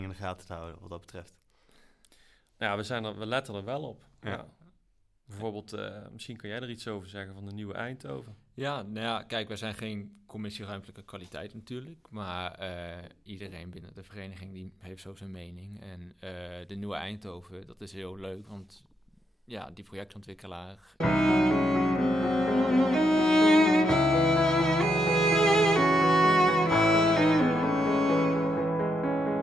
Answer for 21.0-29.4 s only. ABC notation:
X:1
M:3/4
L:1/16
Q:1/4=64
K:C#m
V:1 name="Cello"
D2 C2 ^B,4 D4 | E4 G4 F4 | E2 D B, C4 z4 |]
V:2 name="Grand piano" clef=bass
^B,,, F, G, F, G, F, G, F, D F, G, F, | C,, E, E E, F, E, E E, C E, G, E, | [A,,,A,,] G, E, G, A, G, E, G, E, G, C G, |]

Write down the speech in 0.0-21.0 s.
in de gaten te houden wat dat betreft? Ja, we, zijn er, we letten er wel op. Ja. ja. Bijvoorbeeld, uh, misschien kan jij er iets over zeggen van de nieuwe Eindhoven. Ja, nou ja, kijk, wij zijn geen commissie ruimtelijke kwaliteit natuurlijk. Maar uh, iedereen binnen de vereniging die heeft zo zijn mening. En uh, de nieuwe Eindhoven, dat is heel leuk, want ja, die projectontwikkelaar,